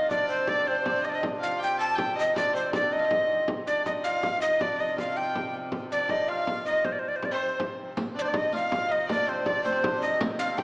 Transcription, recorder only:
Already playing: D#5
0.11 D5
0.28 C5
0.49 D5
0.68 C5
1.05 D#5
1.10 D5
1.15 D#5
1.43 F5
1.63 G5
1.80 A5
1.99 G5
2.19 D#5
2.37 D5
2.56 C5
2.74 D5
2.92 D#5
3.67 D5
3.86 D#5
4.04 F5
4.41 D#5
4.62 D5
4.80 D#5
4.99 F5
5.17 G5
5.92 D5
6.10 D#5
6.28 F5
6.65 D#5
6.85 C5
6.92 D5
6.99 C5
7.08 D5
7.16 C5
7.25 D5
7.32 C5
8.19 C5 D5
8.28 D5
8.37 D#5
8.56 F5
8.92 D#5
9.11 D5
9.29 C5
9.46 D5
9.64 C5
10.02 D#5
10.39 F5
10.58 G5

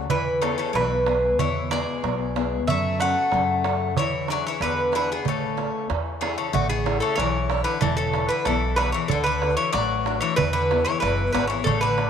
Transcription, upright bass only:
0.09 E2
0.74 B1
1.39 E2
2.03 B1
2.67 F#2
3.32 F#2
3.96 E2
4.60 E2
5.25 A1
5.90 E2
6.53 A1
7.18 B1
7.82 E1
8.46 B1
9.10 D2
9.74 A1
10.38 E2
11.02 F#1
11.35 G#1
11.66 A1

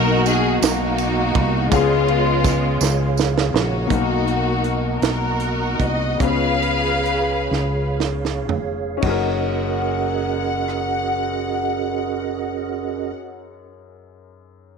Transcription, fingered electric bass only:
Already playing: B1
0.62 B1
1.35 C2
1.72 C#2
2.81 C#2
3.54 A#1
3.90 B1
5.02 B1
5.79 C2
6.20 C#2
7.51 C#2
8.50 F1
9.02 F#1

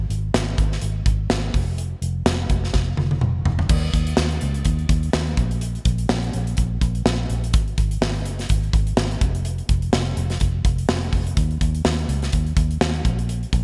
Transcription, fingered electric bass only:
0.10 G#1
0.34 G#1
0.58 G#1
0.82 G#1
1.06 G#1
1.30 G#1
1.54 F1
2.02 F1
2.26 F1
2.50 F1
2.74 F1
2.98 F1
3.21 F1
3.45 F1
3.69 D#2
3.94 D#2
4.18 D#2
4.42 C#2
4.66 D#2
4.89 D#2
5.14 D#2
5.37 A#1
5.86 A#1
6.10 A#1
6.34 A#1
6.58 A#1
6.81 A#1
7.06 A#1
7.30 A#1
7.54 G#1
7.78 G#1
8.01 G#1
8.25 F#1
8.50 G#1
8.73 G#1
8.97 G#1
9.22 F1
9.69 F1
9.93 F1
10.17 F1
10.41 F1
10.65 F1
10.89 F1
11.13 F1
11.37 D#2
11.61 D#2
11.85 D#2
12.09 C#2
12.33 D#2
12.57 D#2
12.81 D#2
13.05 A#1
13.53 A#1

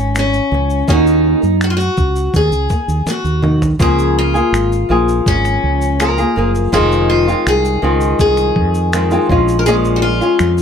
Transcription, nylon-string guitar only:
0.15 A#2 F3
0.51 A#2 F3
0.88 D#3 A#3 C#4 F#4
1.42 D#3 A#3
2.71 D#3 A#3
3.06 D#3 A#3
3.42 D#3 A#3
3.79 C#3 F3 A#3 F4 G#4
4.34 A#3 F4 G#4
4.89 F3 A#3 F4 G#4
6.00 F3 A#3 F4 G#4
6.18 A#3 F4 G#4
6.36 F3 A#3 F4 G#4
6.72 F2 C3 D#3 G#3 C4 F4
7.28 D#3 G#3 C4 F4
7.82 D#3 G#3 C4 F4
8.93 D#3 G#3 C4 F4
9.12 D#3 G#3 C4 F4
9.30 F3 G#3 C#4 F4
9.67 A#2 F3 G#3 C#4 F4
10.21 G#3 C#4 F4

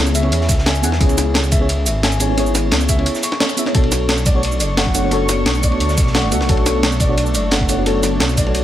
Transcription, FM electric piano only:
Already playing: B3 C#4 E4 G#4 C#5
0.22 B3 C#4 E4 G#4 C#5
0.82 B3 C#4 E4 G#4 F#5
0.98 B3 C#4 E4 G#4
1.03 C#5
1.59 B3 C#4 E4 G#4 C#5
2.19 B3 C#4 E4 G#4 C#5
2.28 B3 C#4 E4 G#4 C#5
2.35 B3 C#4 E4 G#4
2.40 C#5
2.97 B3 C#4 E4 G#4 C#5
3.57 B3 C#4 E4 G#4 E5
3.65 B3 C#4 E4 G#4 C#5
3.73 B3 D4 F#4 A4
3.77 C#5
4.34 B3 D4 F#4 A4 C#5
4.93 B3 D4 F#4 A4 C#5
5.02 B3 D4 F#4 A4 C#5
5.09 B3 D4 F#4 A4
5.14 C#5
5.71 B3 D4 F#4 A4 C#5
6.30 B3 D4 F#4 A4 E5
6.47 B3 D4 F#4 A4
6.51 C#5
7.08 B3 D4 F#4 A4 C#5
7.68 B3 D4 F#4 A4 C#5
7.77 B3 D4 F#4 A4 C#5
7.84 B3 D4 F#4 A4
7.88 C#5
8.45 B3 D4 F#4 A4 C#5

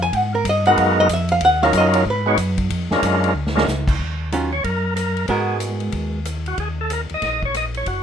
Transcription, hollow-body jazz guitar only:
0.02 G#5
0.17 F#5
0.35 A#4
0.49 D#5
0.67 F#5
0.80 F5
1.00 D#5
1.13 E5
1.32 F5
1.45 F#5
1.63 F5
1.78 D#5
1.95 C#5
2.10 B4
4.33 D#3 F#3 C#4 F4
5.29 G#3 B3 F#4 A#4

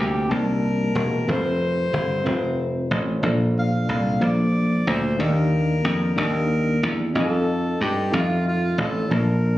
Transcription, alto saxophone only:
0.00 G4
0.32 A#4
1.30 C5
3.59 F5
4.23 D5
4.88 C5
5.21 A#4
6.19 A#4
7.18 A4
7.83 G4
8.15 F4
8.48 F4
8.81 A4
9.13 A#4

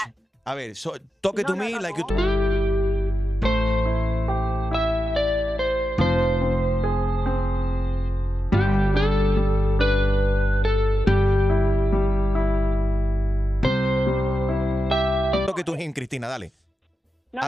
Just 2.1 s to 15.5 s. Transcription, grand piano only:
Already playing: G3 E4
2.15 E4
3.43 A3
3.86 E4
4.28 G4
4.71 E4
5.99 F3
6.41 C4
6.84 G#4
7.26 C4
8.52 G3
8.95 D4
9.36 G3
9.79 D4
11.07 G3
11.50 E4
11.92 G3
12.35 E4
13.63 C3
14.07 G3
14.49 E4
14.91 G4
15.34 G3

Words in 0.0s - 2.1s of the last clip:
Mira. A ver, so, talk to No, no, me no, like you no.